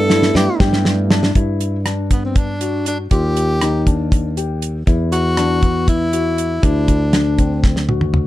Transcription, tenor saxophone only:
0.00 0.35 A4 medium
0.36 0.59 G4 medium
2.12 2.23 B3 medium
2.25 2.39 C4 medium
2.37 2.87 D4 medium
2.87 2.98 D4 medium
3.12 4.08 G4 medium
5.12 5.84 F#4 medium
5.89 6.66 E4 medium
6.64 7.64 D4 medium

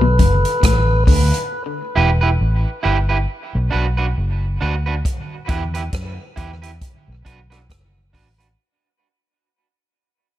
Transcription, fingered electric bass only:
0.01 0.18 B1 medium
0.20 0.43 F#1 medium
0.64 1.04 A1 medium
1.08 1.31 D2 medium
1.97 2.36 E1 loud
2.41 2.64 A1 medium
2.85 3.25 G1 medium
3.55 3.71 B1 loud
3.74 4.13 B1 medium
4.18 4.57 F#1 medium
4.62 5.01 D2 medium
5.49 5.89 E2 medium
5.94 6.17 F#2 loud
6.38 6.78 E2 medium
7.08 7.24 B1 medium
7.26 7.66 B1 medium
7.70 8.10 F#1 medium
8.15 8.54 A1 medium

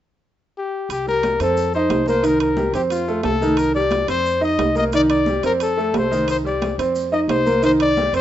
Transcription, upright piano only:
1.07 1.34 G3 medium
1.07 1.34 G4 medium
1.41 1.68 C4 medium
1.41 1.68 C5 medium
1.75 2.02 D#4 medium
1.75 2.02 D#5 medium
2.08 2.21 A#3 medium
2.08 2.21 A#4 medium
2.23 2.51 D#3 medium
2.23 2.51 D#4 medium
2.57 2.71 G3 medium
2.57 2.71 G4 medium
2.75 3.02 C4 medium
2.75 3.02 C5 medium
3.08 3.36 A3 medium
3.08 3.36 A4 medium
3.42 3.69 D#3 medium
3.42 3.69 D#4 medium
3.76 4.03 G3 medium
3.76 4.03 G4 medium
4.08 4.36 C4 medium
4.08 4.37 C5 medium
4.41 4.69 D#4 medium
4.41 4.69 D#5 medium
4.75 4.90 A#3 medium
4.75 4.90 A#4 medium
4.93 5.21 D#3 medium
4.93 5.21 D#4 medium
5.27 5.41 G3 medium
5.27 5.42 G4 medium
5.43 5.71 C4 medium
5.43 5.72 C5 medium
5.77 6.05 A3 medium
5.77 6.05 A4 medium
6.11 6.39 D#3 medium
6.11 6.39 D#4 medium
6.44 6.72 G3 medium
6.44 6.73 G4 medium
6.79 7.07 C4 medium
6.79 7.06 C5 medium
7.12 7.40 D#4 medium
7.12 7.40 D#5 medium
7.46 7.60 A#3 medium
7.46 7.60 A#4 medium
7.62 7.90 D#3 medium
7.62 7.90 D#4 medium
7.97 8.10 G3 medium
7.97 8.10 G4 medium
8.13 8.21 C4 medium
8.13 8.21 C5 medium

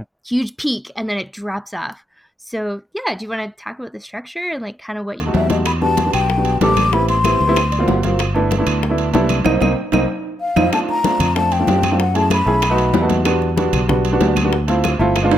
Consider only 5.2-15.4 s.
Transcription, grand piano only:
5.25 5.42 G3 medium
5.25 5.43 A3 medium
5.25 5.43 D#4 medium
5.25 5.44 F#4 medium
5.49 5.65 G3 medium
5.49 5.66 A3 medium
5.49 5.66 D#4 medium
5.49 5.66 F#4 medium
5.81 5.98 G3 medium
5.81 5.98 B3 medium
5.81 5.99 D4 medium
5.81 5.99 F#4 medium
6.05 6.27 G3 medium
6.05 6.28 B3 medium
6.05 6.28 D4 medium
6.05 6.28 F#4 medium
6.37 6.54 G3 medium
6.37 6.54 B3 medium
6.37 6.54 D4 medium
6.37 6.55 F#4 medium
6.61 6.83 G3 medium
6.61 6.83 B3 medium
6.61 6.84 D4 medium
6.61 6.84 A4 medium
6.92 7.14 G3 medium
6.92 7.15 B3 medium
6.92 7.15 C4 medium
6.92 7.15 E4 medium
7.24 7.41 G3 medium
7.24 7.41 B3 medium
7.24 7.41 C4 medium
7.24 7.42 E4 medium
7.47 7.56 G3 medium
7.47 7.56 B3 medium
7.47 7.56 C4 medium
7.47 7.56 E4 loud
7.72 7.87 D5 medium
7.78 7.96 F#3 medium
7.78 7.96 A#3 medium
7.78 7.96 C4 medium
7.78 7.97 F4 medium
7.88 8.17 F#5 medium
8.03 8.19 F#3 medium
8.03 8.19 A#3 medium
8.03 8.20 C4 medium
8.03 8.20 F4 medium
8.34 8.51 A3 medium
8.34 8.52 B3 medium
8.34 8.52 D4 medium
8.34 8.52 E4 medium
8.58 8.81 A3 medium
8.58 8.81 B3 medium
8.58 8.81 D4 medium
8.58 8.82 E4 medium
8.89 9.07 A3 medium
8.89 9.07 B3 medium
8.89 9.07 D4 medium
8.89 9.08 E4 medium
9.13 9.36 A3 medium
9.13 9.36 B3 medium
9.13 9.37 D4 medium
9.13 9.37 E4 loud
9.45 9.56 A#3 medium
9.45 9.56 C4 medium
9.45 9.56 D#4 medium
9.62 9.72 A#3 medium
9.62 9.72 C4 medium
9.62 9.72 D#4 medium
9.93 10.03 A#3 medium
9.93 10.03 C4 medium
9.93 10.03 D#4 medium
10.57 10.67 C4 medium
10.57 10.67 D#4 medium
10.57 10.67 F4 medium
10.72 10.94 A3 medium
10.72 10.95 C4 medium
10.72 10.95 D4 medium
10.72 10.95 F4 medium
11.03 11.26 A3 medium
11.03 11.26 C4 medium
11.03 11.27 D4 medium
11.03 11.27 F4 medium
11.35 11.52 A3 medium
11.35 11.53 C4 medium
11.35 11.53 D4 medium
11.35 11.53 F4 medium
11.59 11.81 A3 medium
11.59 11.82 C4 medium
11.59 11.82 D4 medium
11.59 11.82 F4 medium
11.91 11.99 A3 medium
11.91 11.99 C4 medium
11.91 12.00 D4 medium
11.91 12.00 F4 medium
12.14 12.37 A3 medium
12.14 12.37 C#4 medium
12.14 12.37 E4 medium
12.14 12.38 G#4 medium
12.46 12.62 A3 medium
12.46 12.62 C#4 medium
12.46 12.63 E4 medium
12.46 12.63 G#4 medium
12.70 12.92 A3 medium
12.70 12.92 B3 medium
12.70 12.93 D#4 medium
12.70 12.93 F#4 loud
13.01 13.18 A3 medium
13.01 13.19 B3 medium
13.01 13.19 D#4 medium
13.01 13.19 F#4 medium
13.25 13.47 G3 medium
13.25 13.48 B3 medium
13.25 13.48 D4 medium
13.25 13.48 F#4 medium
13.56 13.79 G3 medium
13.56 13.79 B3 medium
13.56 13.80 D4 medium
13.56 13.80 F#4 loud
13.88 14.05 G3 medium
13.88 14.06 B3 medium
13.88 14.06 D4 medium
13.88 14.06 F#4 medium
14.12 14.34 G3 medium
14.12 14.35 B3 medium
14.12 14.35 D4 medium
14.12 14.35 F#4 loud
14.44 14.52 G3 medium
14.44 14.52 B3 medium
14.44 14.52 D4 medium
14.44 14.53 F#4 medium
14.67 14.90 A3 medium
14.67 14.90 C4 medium
14.67 14.91 E4 medium
14.67 14.91 F4 medium
14.99 15.15 A3 medium
14.99 15.16 C4 medium
14.99 15.16 E4 medium
14.99 15.16 F4 loud
15.23 15.37 G#3 medium
15.23 15.37 B3 medium
15.23 15.37 D4 medium
15.23 15.37 F4 loud

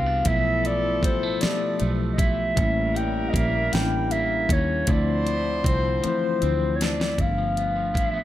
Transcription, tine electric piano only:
0.00 0.28 G3 medium
0.00 0.28 B3 medium
0.00 0.27 D4 medium
0.00 0.28 F#4 medium
0.00 0.28 G4 medium
0.25 1.09 F3 medium
0.25 1.09 A3 medium
0.25 1.10 B3 medium
0.29 1.11 E4 medium
1.40 2.24 F3 medium
1.40 2.25 A3 medium
1.40 2.26 B3 medium
1.45 2.27 G4 medium
2.56 3.39 G3 medium
2.56 3.40 A#3 medium
2.56 3.41 C#4 medium
2.61 3.42 E4 medium
3.71 4.55 G3 medium
3.71 4.56 A#3 medium
3.71 4.57 C#4 medium
3.77 3.81 D4 medium
3.83 4.61 E4 medium
4.86 5.70 F3 medium
4.86 5.71 A3 medium
4.86 5.72 C4 medium
4.92 5.73 E4 medium
6.02 6.09 E3 medium
6.02 6.86 A3 medium
6.02 6.87 C4 medium
6.07 6.89 F3 medium
6.07 6.88 E4 medium
7.17 8.01 F3 medium
7.17 8.02 A3 medium
7.17 8.03 B3 medium
7.23 7.27 D#4 medium
7.29 8.07 D4 medium

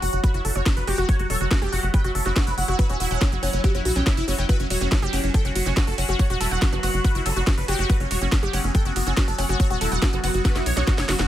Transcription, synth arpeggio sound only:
0.02 0.05 F#5 medium
0.24 0.31 F#4 medium
0.34 0.39 E4 medium
0.56 0.59 C#5 medium
0.87 0.93 G4 loud
0.98 1.03 F#4 loud
1.09 1.16 F#4 medium
1.30 1.35 C#5 medium
1.41 1.44 F#4 medium
1.62 1.67 G4 loud
1.73 1.76 F#5 medium
1.94 1.97 G5 medium
2.04 2.08 F#4 medium
2.26 2.29 F#4 medium
2.36 2.42 F#4 medium
2.58 2.61 F#5 medium
2.68 2.73 F#4 loud
2.79 2.87 F#4 medium
2.90 2.95 F#4 loud
3.00 3.08 E4 medium
3.11 3.16 F#5 loud
3.32 3.35 F#4 medium
3.43 3.46 F#5 medium
3.64 3.72 F#4 medium
3.75 3.80 E4 medium
3.96 4.01 G5 medium
4.07 4.12 E4 medium
4.28 4.31 F#4 medium
4.38 4.44 G5 medium
4.49 4.57 F#4 medium
4.70 4.76 C#5 medium
4.81 4.84 F#4 medium
5.02 5.08 G4 loud
5.13 5.16 F#5 medium
5.34 5.37 G5 medium
5.45 5.48 F#4 medium
5.66 5.69 F#4 medium
5.77 5.82 F#4 medium
5.98 6.01 F#5 medium
6.09 6.14 F#4 loud
6.19 6.27 F#4 medium
6.30 6.35 F#4 loud
6.41 6.48 E4 medium
6.51 6.56 F#5 loud
6.73 6.76 F#4 medium
6.83 6.86 F#5 medium
7.04 7.12 F#4 medium
7.15 7.20 E4 medium
7.36 7.42 F#4 medium
7.68 7.73 G4 loud
7.79 7.84 F#4 loud
7.90 7.97 F#4 medium
8.11 8.16 C#5 medium
8.21 8.25 F#4 medium
8.43 8.48 G4 loud
8.53 8.56 F#5 medium
8.75 8.78 G5 medium
8.85 8.88 F#4 medium
9.07 9.10 F#4 medium
9.17 9.22 F#4 medium
9.38 9.42 F#5 medium
9.49 9.54 F#4 loud
9.70 9.76 F#4 loud
9.81 9.89 E4 medium
9.92 9.97 F#5 loud
10.13 10.16 F#4 medium
10.24 10.27 F#5 medium
10.45 10.53 F#4 medium
10.56 10.61 E4 medium
10.77 10.82 C#5 loud
10.87 10.93 F#4 medium
11.09 11.14 F#4 medium
11.19 11.22 F#5 medium

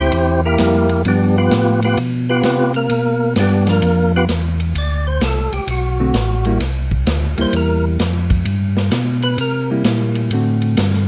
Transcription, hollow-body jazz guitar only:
0.60 0.87 G3 medium
0.60 0.88 A#3 medium
0.60 0.88 E4 medium
1.05 2.35 F3 medium
1.05 2.35 B3 medium
1.05 2.36 D4 medium
3.68 4.26 F3 medium
3.68 4.27 D4 medium
6.00 6.13 D3 medium
6.00 6.14 A3 medium
6.00 6.13 C4 medium
6.00 6.14 F#4 medium
6.46 6.59 G3 medium
6.46 6.60 A#3 medium
6.46 6.60 E4 medium
7.38 7.97 G3 medium
7.38 7.97 A#3 medium
7.38 7.97 E4 medium
9.71 10.29 G3 medium
9.71 10.29 A#3 medium
9.71 10.30 E4 medium
10.33 11.08 D3 medium
10.33 11.08 A3 medium
10.33 11.08 C4 medium
10.33 11.08 F#4 medium

